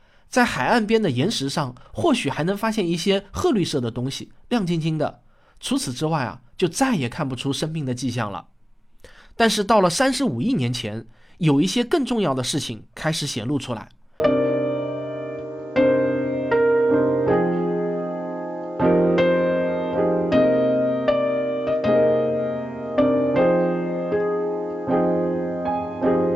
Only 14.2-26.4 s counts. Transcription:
14.24 15.54 C3 medium
14.24 15.55 C4 medium
14.24 15.55 D4 medium
14.24 15.56 D#4 medium
14.24 15.34 D5 loud
14.28 15.56 A#4 medium
15.76 16.74 C3 medium
15.76 16.75 C4 medium
15.76 16.75 D4 medium
15.76 16.76 D#4 medium
15.76 16.54 C5 loud
15.81 16.77 A#4 medium
16.51 17.30 A#4 medium
16.89 17.22 C3 medium
16.89 17.23 C4 medium
16.89 17.23 D4 medium
16.89 17.24 D#4 medium
16.93 17.25 C5 medium
17.26 18.57 F3 medium
17.26 18.58 C4 medium
17.26 18.58 D#4 medium
17.26 18.76 G#4 medium
17.26 18.59 G5 medium
17.31 18.60 G#4 medium
18.79 19.78 F3 loud
18.79 19.79 C4 medium
18.79 19.79 D#4 medium
18.79 19.80 G4 medium
18.84 19.80 A#4 loud
19.18 19.90 C5 loud
19.93 20.26 F3 medium
19.93 20.27 C4 medium
19.93 20.27 D#4 medium
19.93 20.28 G4 medium
19.98 20.29 G#4 medium
20.31 21.61 C3 medium
20.31 21.63 A#3 medium
20.31 21.62 C4 medium
20.31 21.63 D#4 medium
20.31 21.10 D#5 loud
20.36 20.41 G#4 medium
20.42 21.67 A#4 medium
21.08 21.69 D5 loud
21.67 21.72 D#5 medium
21.83 22.82 C3 medium
21.83 22.83 A#3 medium
21.83 22.82 C4 medium
21.83 22.83 D#4 medium
21.83 23.01 D#5 loud
21.88 21.93 G#4 medium
21.94 22.87 A#4 medium
22.96 23.30 C3 medium
22.96 23.30 C4 medium
22.96 23.31 D4 medium
22.96 23.32 D#4 medium
22.96 23.37 D5 medium
23.01 23.32 A#4 medium
23.34 24.65 F3 medium
23.34 24.66 C4 medium
23.34 24.66 D#4 medium
23.34 24.14 C5 medium
23.34 24.67 G5 medium
23.39 24.68 G#4 medium
24.12 25.98 G#4 medium
24.87 25.86 F3 medium
24.87 25.86 C4 medium
24.87 25.87 D#4 medium
24.87 25.87 G5 medium
24.92 25.88 G#4 medium
25.65 26.00 G#5 medium
26.01 26.34 F3 medium
26.01 26.35 C4 medium
26.01 26.35 D#4 medium
26.01 26.35 G4 medium
26.01 26.35 D#5 medium
26.06 26.35 G#4 medium

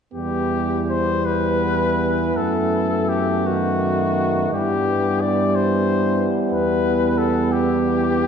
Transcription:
0.12 2.32 E2 soft
0.12 3.47 E3 soft
0.12 2.32 G3 soft
0.12 4.47 B3 soft
0.12 0.84 G4 soft
0.90 1.27 C5 soft
1.26 2.38 B4 soft
2.36 4.48 F#2 soft
2.36 4.55 A3 soft
2.36 3.11 A4 soft
3.09 3.48 G4 soft
3.45 4.55 D#3 soft
3.45 4.52 F#4 soft
4.51 6.25 G2 soft
4.51 8.28 E3 soft
4.51 8.28 G3 soft
4.51 8.28 B3 soft
4.51 5.23 G4 soft
5.21 5.57 D5 soft
5.55 6.29 C5 soft
6.52 8.28 E2 soft
6.52 7.19 B4 medium
7.18 7.54 A4 soft
7.52 8.28 G4 medium

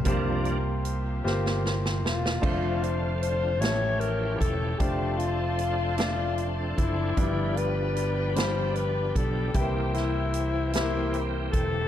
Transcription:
0.05 1.20 C2 medium
0.05 1.20 C3 medium
0.05 0.58 F3 soft
0.05 0.58 A#3 soft
0.05 1.01 A#3 medium
0.05 2.40 A#3 medium
0.05 2.40 C4 medium
0.05 0.58 D4 soft
0.05 1.01 F4 medium
0.05 2.41 F4 medium
0.05 2.40 G4 medium
0.05 1.01 G4 medium
0.05 1.02 C5 medium
0.05 kick medium
0.05 closed hi-hat medium
0.45 closed hi-hat soft
0.85 closed hi-hat medium
1.24 2.04 G1 medium
1.24 2.20 A#3 medium
1.24 2.20 F4 medium
1.24 2.20 G4 medium
1.24 2.20 C5 medium
1.24 snare soft
1.46 snare soft
1.66 snare medium
1.85 snare medium
2.04 2.40 E1 medium
2.04 2.84 F4 medium
2.04 snare medium
2.26 snare medium
2.41 3.61 F1 medium
2.41 3.59 D3 soft
2.41 4.77 F3 soft
2.41 3.38 A3 medium
2.41 3.60 C4 soft
2.41 3.38 D4 medium
2.41 3.59 F4 medium
2.41 3.38 F4 medium
2.41 3.38 C5 medium
2.41 3.60 C5 medium
2.41 3.60 D5 soft
2.41 3.60 F5 soft
2.41 3.60 A5 medium
2.41 kick medium
2.41 crash medium
2.83 3.21 C5 medium
2.83 closed hi-hat soft
3.22 3.62 C5 medium
3.22 closed hi-hat medium
3.60 4.36 A1 medium
3.60 4.76 A2 soft
3.60 4.78 E3 soft
3.60 4.57 A3 medium
3.60 4.78 C#4 soft
3.60 4.57 E4 soft
3.60 4.79 G4 medium
3.60 4.57 G4 soft
3.60 4.01 C#5 medium
3.60 4.57 C#5 medium
3.60 4.79 C#5 medium
3.60 4.79 E5 soft
3.60 4.79 G5 soft
3.60 7.14 A5 medium
3.60 snare medium
3.60 closed hi-hat medium
4.00 4.39 A#4 medium
4.00 closed hi-hat soft
4.40 4.77 E1 medium
4.40 4.80 A4 medium
4.40 kick medium
4.40 closed hi-hat medium
4.79 6.74 F1 medium
4.79 9.51 F3 medium
4.79 5.76 A3 medium
4.79 7.15 C4 soft
4.79 9.51 D4 soft
4.79 5.76 D4 medium
4.79 5.76 F4 medium
4.79 5.19 G4 medium
4.79 7.14 A4 medium
4.79 5.76 C5 medium
4.79 9.51 D5 medium
4.79 7.15 C6 medium
4.79 kick medium
4.79 closed hi-hat medium
5.18 5.96 F4 medium
5.18 closed hi-hat soft
5.59 closed hi-hat medium
5.97 6.94 A3 medium
5.97 6.94 D4 soft
5.97 6.46 F4 medium
5.97 6.94 F4 soft
5.97 6.94 D5 medium
5.97 snare medium
5.97 closed hi-hat medium
6.38 closed hi-hat soft
6.77 7.14 F#1 medium
6.77 7.58 E4 medium
6.77 kick medium
6.77 closed hi-hat medium
7.17 9.11 G1 medium
7.17 8.32 G2 soft
7.17 9.53 B2 soft
7.17 8.13 F3 medium
7.17 8.13 G3 medium
7.17 8.13 D4 medium
7.17 11.87 G4 medium
7.17 8.13 B4 medium
7.17 11.87 G5 medium
7.17 9.53 B5 medium
7.17 kick medium
7.17 closed hi-hat medium
7.57 8.37 B4 medium
7.57 closed hi-hat soft
7.97 closed hi-hat medium
8.36 9.32 G3 soft
8.36 9.32 D4 medium
8.36 9.32 F4 medium
8.36 8.77 C5 medium
8.36 9.32 B5 medium
8.36 snare medium
8.36 closed hi-hat medium
8.75 9.18 B4 medium
8.75 closed hi-hat soft
9.15 9.52 B1 medium
9.15 9.56 A4 medium
9.15 kick medium
9.15 closed hi-hat medium
9.54 11.49 C2 medium
9.54 10.70 C3 soft
9.54 11.87 E3 medium
9.54 11.87 A#3 soft
9.54 10.51 A#3 medium
9.54 11.87 C4 soft
9.54 10.51 E4 medium
9.54 9.96 G4 medium
9.54 10.51 G4 medium
9.54 9.62 B4 medium
9.54 11.87 C5 medium
9.54 11.87 E5 medium
9.54 kick medium
9.54 closed hi-hat medium
9.62 10.54 C5 medium
9.94 10.74 E4 medium
9.94 snare soft
9.94 closed hi-hat soft
10.34 closed hi-hat medium
10.73 11.69 A#3 soft
10.73 11.22 E4 medium
10.73 11.70 E4 soft
10.73 11.70 G4 soft
10.73 10.81 A#4 soft
10.73 snare medium
10.73 closed hi-hat medium
10.81 11.73 C5 medium
11.14 closed hi-hat soft
11.52 11.87 E1 medium
11.52 11.87 A4 medium
11.52 kick medium
11.52 closed hi-hat medium

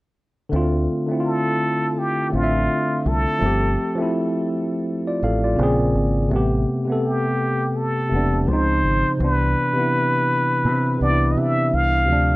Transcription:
0.49 0.87 D2 loud
0.49 0.92 D3 medium
0.49 0.93 A3 medium
0.54 0.94 C4 medium
0.54 0.95 F4 medium
1.06 2.01 D3 medium
1.06 2.02 A3 medium
1.11 2.03 C4 medium
1.11 1.17 E4 medium
1.20 2.08 F4 medium
1.26 2.00 A4 medium
1.99 2.37 G4 medium
2.30 2.67 A1 medium
2.30 3.14 D3 medium
2.30 3.16 A3 medium
2.35 3.17 C4 medium
2.35 2.42 D4 medium
2.35 3.09 F4 medium
2.44 3.21 E5 medium
3.06 3.25 C2 medium
3.06 4.15 A4 medium
3.39 3.76 G1 loud
3.39 3.82 F3 medium
3.39 3.83 A3 medium
3.44 3.84 C4 medium
3.44 3.85 G4 medium
3.95 4.90 F3 medium
3.95 4.91 A3 medium
4.00 4.92 C4 medium
4.00 4.52 E4 medium
5.07 5.22 F4 soft
5.07 5.22 D5 medium
5.23 5.56 A1 medium
5.23 5.43 A4 medium
5.23 5.42 F5 medium
5.44 5.78 F4 medium
5.44 5.78 D5 medium
5.56 5.93 A#1 loud
5.56 6.17 C#3 medium
5.56 6.18 A#3 medium
5.61 6.19 C4 medium
5.61 6.20 G#4 medium
5.95 6.29 G#1 medium
6.29 6.65 A1 loud
6.29 6.71 C3 medium
6.29 6.72 A3 medium
6.34 6.73 B3 medium
6.34 6.75 G4 medium
6.85 7.79 C3 medium
6.85 7.81 A3 medium
6.90 7.82 B3 medium
6.90 7.83 A4 medium
7.04 7.78 G4 medium
7.76 8.50 A4 medium
8.09 8.46 E1 medium
8.09 8.46 C3 medium
8.09 8.47 A3 medium
8.14 8.49 B3 medium
8.14 8.50 D4 medium
8.46 8.82 C#2 medium
8.46 9.06 C#3 medium
8.46 9.07 F3 medium
8.46 9.23 C5 medium
8.51 9.09 C4 medium
8.51 9.10 D#4 medium
8.84 9.03 G#1 medium
9.17 9.54 C2 loud
9.17 9.60 C3 medium
9.17 9.61 E3 medium
9.21 9.62 B3 medium
9.21 9.63 D4 medium
9.21 11.01 B4 loud
9.73 10.68 C3 medium
9.73 10.69 E3 medium
9.78 10.70 B3 medium
9.78 10.72 E4 medium
10.65 10.99 C3 medium
10.97 11.35 C2 medium
10.97 11.82 C3 medium
10.97 11.83 E3 medium
11.02 11.84 B3 medium
11.02 11.10 D4 medium
11.02 11.33 D5 medium
11.11 11.88 E4 medium
11.32 11.39 D#5 medium
11.37 11.71 C3 loud
11.37 11.76 E5 medium
11.73 12.09 C2 medium
11.73 12.36 F5 loud
12.05 12.36 D2 loud
12.05 12.36 C3 medium
12.05 12.36 F3 medium
12.10 12.36 A3 medium
12.10 12.36 D4 medium

